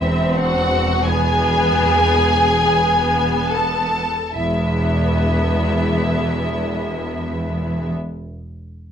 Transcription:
Already playing: E1 E2 C4 E4 E5
0.36 F#4 F#5
1.05 B3 G#4 G#5
2.63 B3
3.51 A4 A5
4.35 E1 E2 G#3 B3 E4 E5

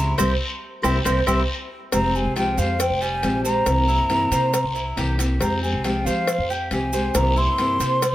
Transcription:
Already playing: C#2 F3 G#3 C4 E4 G4 A#5
0.18 C2 G3 A#3 C4 E4 G4 C6, cowbell, long guiro, claves, maracas
0.82 C2 G3 A#3 C4 E4 G4 C6, cowbell, long guiro, claves, maracas
1.04 C2 G3 A#3 C4 E4 G4 C6, cowbell, long guiro, claves, maracas
1.26 C2 G3 A#3 C4 E4 G4 C6, cowbell, long guiro, claves, maracas
1.91 F1 C3 F3 G#3 C4 G4 A#5, cowbell, long guiro, maracas
2.14 G#3 C4 G4 G#5, maracas
2.25 C2
2.35 C3 F3 G#3 C4 F4 G4 G5, cowbell, short guiro, maracas
2.57 F2 G#3 G4 C5 F5, short guiro, maracas
2.78 G5, muted steel-string acoustic guitar stroke, cowbell, long guiro, maracas
2.90 F1
3.01 G3 G#5, maracas
3.22 A#1 C3 F3 G#3 C4 G4, cowbell, short guiro, maracas
3.44 G#3 C4 G4 C5 A#5, short guiro, maracas
3.65 C2 C3 E3 A#3 C4 E4, cowbell, long guiro, maracas
3.87 A#3 C4 E4, maracas
3.99 G2
4.09 C3 E3 A#3 C4 E4, cowbell, short guiro, maracas
4.31 C3 A#3 C5, cowbell, short guiro, maracas
4.53 muted steel-string acoustic guitar stroke, cowbell, long guiro, maracas
4.64 C2
4.75 E4, maracas
4.96 C2 C3 E3 A#3 C4 E4 G4, cowbell, short guiro, maracas
5.18 A#3 C4 E4, cowbell, short guiro, maracas
5.39 F2 C3 F3 G#3 C4 G4 A#5, cowbell, long guiro, maracas
5.62 G#3 C4 G4 G#5, maracas
5.73 C2
5.84 C3 F3 G#3 C4 F4 G4 G5, cowbell, short guiro, maracas
6.05 F3 G#3 C4 G4 C5 F5, short guiro, maracas
6.26 muted steel-string acoustic guitar stroke, cowbell, long guiro, maracas
6.38 F2
6.50 G4 G5, maracas
6.70 C2 C3 F3 G#3 C4 G4 G#5, cowbell, short guiro, maracas
6.93 G#3 C4 G4 C5, short guiro, maracas
7.14 C2 C3 E3 A#3 C4 E4 A#5, cowbell, long guiro, maracas
7.35 A#3 C4 E4 C6, maracas
7.47 G2
7.58 C3 E3 A#3 C4 E4, cowbell, short guiro, maracas
7.79 C3 A#3 C5, cowbell, short guiro, maracas
8.02 muted steel-string acoustic guitar stroke, cowbell, long guiro, maracas

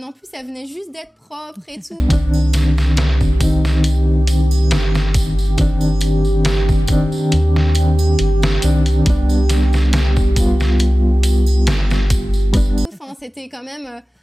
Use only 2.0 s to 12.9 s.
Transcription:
Already playing: G3 B3 D4
2.09 C2 D#3 C4 G4, kick, closed hi-hat, tambourine
2.13 D4
2.34 tambourine, triangle
2.53 snare, closed hi-hat, tambourine
2.78 snare, tambourine
2.97 snare, closed hi-hat, tambourine
3.20 kick, tambourine
3.39 D#3 C4 D#4, kick, closed hi-hat, tambourine
3.65 snare, tambourine
3.84 closed hi-hat, tambourine
4.27 closed hi-hat, tambourine
4.51 tambourine, triangle
4.71 G1, snare, closed hi-hat, tambourine
4.95 snare, tambourine
5.14 kick, closed hi-hat, tambourine
5.38 tambourine
5.57 D#3 C4 D4, kick, closed hi-hat, tambourine
5.81 tambourine, triangle
6.01 closed hi-hat, tambourine
6.25 tambourine
6.45 snare, closed hi-hat, tambourine
6.69 kick, tambourine
6.87 D#3 C4, kick, closed hi-hat, tambourine
6.92 D4
7.12 tambourine
7.32 D#2, closed hi-hat, tambourine
7.56 snare
7.75 closed hi-hat, tambourine
7.99 tambourine, triangle
8.19 G1, closed hi-hat, tambourine
8.42 snare, tambourine
8.62 C2 D#3 C4 D4, closed hi-hat, tambourine
8.86 closed hi-hat, tambourine
9.05 C2 G3 B3, kick, closed hi-hat, tambourine
9.10 D4
9.29 tambourine, triangle
9.49 snare, closed hi-hat, tambourine
9.73 snare, tambourine
9.93 snare, closed hi-hat, tambourine
10.16 kick, tambourine
10.36 G3 B3, kick, closed hi-hat, tambourine
10.40 F4
10.60 snare, tambourine
10.79 closed hi-hat, tambourine
11.23 closed hi-hat, tambourine
11.47 tambourine, triangle
11.67 G1, snare, closed hi-hat, tambourine
11.90 snare, tambourine
12.10 kick, closed hi-hat, tambourine
12.33 tambourine
12.53 G3 B3, kick, closed hi-hat, tambourine
12.57 D4
12.78 tambourine, triangle

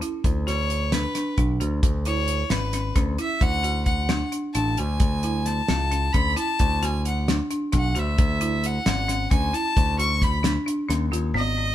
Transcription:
0.01 E4, closed hi-hat
0.24 D2, kick, closed hi-hat
0.47 F#4 C#5, snare, closed hi-hat
0.70 closed hi-hat
0.92 D4 B4, snare, closed hi-hat
1.15 D4, snare, closed hi-hat
1.38 B1 D4, kick, closed hi-hat
1.60 D2 F#4, closed hi-hat
1.83 D2, kick, closed hi-hat
2.05 E4 C#5, closed hi-hat
2.28 closed hi-hat
2.50 G#1 C#4 B4, snare, closed hi-hat
2.73 C#4, snare, closed hi-hat
2.96 D2 C#4, kick, snare, closed hi-hat
3.18 E4 E5, closed hi-hat
3.41 D2 F#5, kick, closed hi-hat
3.63 F#4, closed hi-hat
3.86 F#5, kick, closed hi-hat
4.09 D4, snare, closed hi-hat
4.32 D4, closed hi-hat
4.54 A1 D4 A5, closed hi-hat
4.77 D2 F#4 G#5, closed hi-hat
5.00 D2, kick, closed hi-hat
5.23 E4, closed hi-hat
5.46 A5, snare, closed hi-hat
5.68 C#2 C#4, snare, closed hi-hat
5.91 C#4, closed hi-hat
6.13 D2 C#4 B5, kick, closed hi-hat
6.36 E4 A5, closed hi-hat
6.59 D2, kick, closed hi-hat
6.83 F#4 G#5, snare, closed hi-hat
7.05 F#5, closed hi-hat
7.28 D4, snare, closed hi-hat
7.50 D4, closed hi-hat
7.72 B1 D4, kick, snare, closed hi-hat
7.78 F#5
7.95 D2 F#4, closed hi-hat
7.99 E5
8.18 D2, kick, closed hi-hat
8.41 E4, closed hi-hat
8.64 F#5, closed hi-hat
8.86 G#1 C#4, snare, closed hi-hat
9.08 C#4, snare, closed hi-hat
9.31 D2 C#4 G#5, kick, closed hi-hat
9.53 E4 A5, closed hi-hat
9.77 D2, kick, closed hi-hat
9.99 F#4 C#6, closed hi-hat
10.22 B5, kick, snare, closed hi-hat
10.43 D4, snare, closed hi-hat
10.66 D4, closed hi-hat
10.89 D#2 C#4, snare, closed hi-hat
11.12 D#2 F4, closed hi-hat
11.34 G#1 B3 D#5

